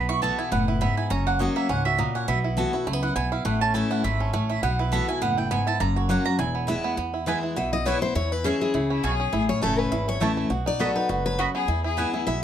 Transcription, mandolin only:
0.09 C#6
0.22 A5
0.39 G#5
0.52 F#5
0.68 B4
0.81 E5
0.97 G#5
1.10 A#5
1.27 F#5
1.40 D#5
1.56 E5
1.69 F#5
1.85 E5
1.99 D#5
2.15 F#5
2.28 E5
3.03 F#5
3.16 G#5
3.32 F5
3.46 F#5
3.61 A5
3.75 G#5
3.91 F#5
4.04 E5
4.20 A4
4.34 C#5
4.49 E5
4.63 F#5
4.79 B4
4.92 E5
5.09 G#5
5.22 F#5
5.38 G5
5.52 G#5
5.67 A5
5.81 A#5
5.97 C#5
6.10 F#5
6.26 A#5
6.39 G#5
7.27 B3 E4 B4 G#5
7.86 B3 E4 B4 G#5
8.44 C#4 G#4 E5 G#5
9.03 C#4 G#4 E5 G#5
9.62 A3 E4 C#5 A5
10.21 A3 E4 C#5 A5
10.80 B3 F#4 D#5 B5
11.39 B3 F#4 D#5 B5
11.97 B3 E4 B4 G#5

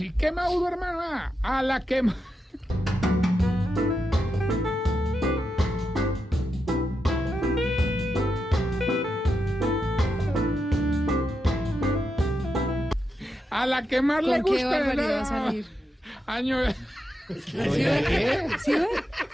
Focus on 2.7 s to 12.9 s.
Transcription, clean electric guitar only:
2.87 muted clean electric guitar stroke
3.03 D4 F#4 B4
3.76 E4 A4 B4
4.33 muted clean electric guitar stroke
4.49 E4 A4 B4
5.22 D4 G4 C5
5.95 D4 G4 C5
6.68 E4 G4 B4
7.25 muted clean electric guitar stroke
7.42 E4 G4 B4
8.15 C4 G4 B4
8.88 C4 G4 B4
9.61 E4 A4 B4
10.18 muted clean electric guitar stroke
10.35 E4 A4 B4
11.07 D4 G4 C5
11.82 D4 G4 C5
12.55 E4 G4 B4

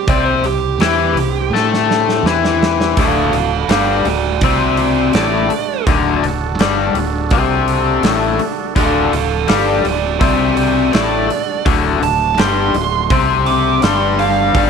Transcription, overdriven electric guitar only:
0.09 C3 C4
0.46 C3
0.81 E3 E4
1.18 C3
1.54 A3 A4
2.26 E3 E4
2.98 D2 D3
3.36 D2
3.70 G2 G3
4.08 D2
4.43 C3 C4
5.15 A2 A3
5.51 muted overdriven electric guitar stroke
5.87 D2 D3
6.24 D2
6.60 G2 G3
6.96 D2
7.32 C3 C4
8.04 A2 A3
8.40 muted overdriven electric guitar stroke
8.76 D2 D3
9.12 D2
9.48 G2 G3
9.85 D2
10.20 C3 C4
10.93 A2 A3
11.30 muted overdriven electric guitar stroke
11.66 D2 D3
12.01 D2
12.38 G2 G3
12.75 D2
13.11 C3 C4
13.82 G2 G3
14.54 G2 G3

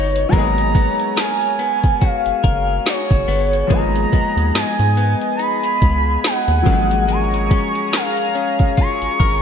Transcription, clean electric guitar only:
Already playing: G#3 D#4 F#4 B4
0.33 G#3
0.75 B3
1.17 A#4
1.59 B3
2.01 F#4
2.44 A#4
2.86 F#4
3.28 B3
3.70 G#3
4.12 B3
4.97 B3
5.39 D#4
5.64 F4
6.66 G#3
7.08 G#3
7.51 C#4
7.93 A#4
8.35 C#4
8.78 F4
9.20 A#4

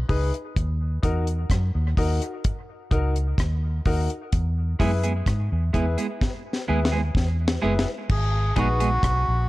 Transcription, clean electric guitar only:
4.79 G#3 B3 E4 G#4
5.03 G#3 B3 E4 G#4
5.73 G#3 B3 E4 G#4
5.98 G#3 B3 E4 G#4
6.68 G#3 B3 E4 G#4
6.92 G#3 B3 E4 G#4
7.62 G#3 B3 E4 G#4
8.56 G#3 B3 D#4 G#4
8.80 G#3 B3 D#4 G#4

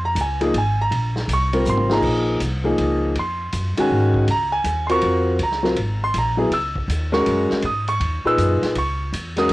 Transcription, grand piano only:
0.05 A#5
0.21 G#5
0.41 F3 A#3 D#4 G#4
0.58 G#5
0.81 A#5
1.33 C#6
1.53 G3 C4 F4 A#4
1.70 C6
1.90 F3 A#3 D#4 G#4 A#5
2.64 F3 A#3 D#4 G#4
3.19 C6
3.77 D#3 G#3 C#4 F#4 G#5
4.31 A#5
4.52 G#5
4.87 C4 F4 F#4 A#4 C6
4.91 C#6
5.43 A#5
5.63 F#3 C4 F4 A#4
6.04 C6
6.18 A#5
6.37 F#3 B3 E4 G#4
6.53 E6
7.12 G#3 C#4 F#4 A#4 C#6
7.65 D#6
7.89 C#6
8.25 A#2 D#4 G#4 B4 E6
8.78 C#6
9.38 G#3 C#4 F#4 A#4 D#6

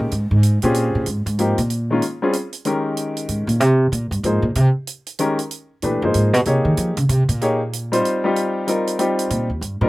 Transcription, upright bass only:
0.00 A#2
0.12 G#2
0.31 G#2
0.63 A#2
0.95 A#2
1.07 G#2
1.26 G#2
1.58 A#2
3.29 G#2
3.47 A#2
3.60 C3
3.92 A#2
4.11 G2
4.23 G#2
4.42 A#2
4.56 C3
5.83 A#2
6.02 G2
6.15 G#2
6.33 B2
6.46 C3
6.65 D#3
6.78 F3
6.97 C#3
7.09 C3
7.29 A#2
9.31 A#2
9.50 D#2
9.61 G2
9.81 A#2

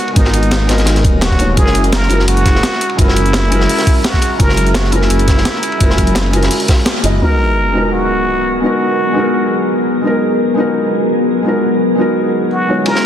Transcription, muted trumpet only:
Already playing: F#4
0.16 D#4
1.22 F#4
1.57 G#4
1.92 A#4
2.28 F#4
2.99 E4
4.04 F#4
4.40 A#4
4.75 F#4
4.93 E4
7.22 A#4
7.92 F#4
8.63 F#4
12.52 F#4
12.87 A#4

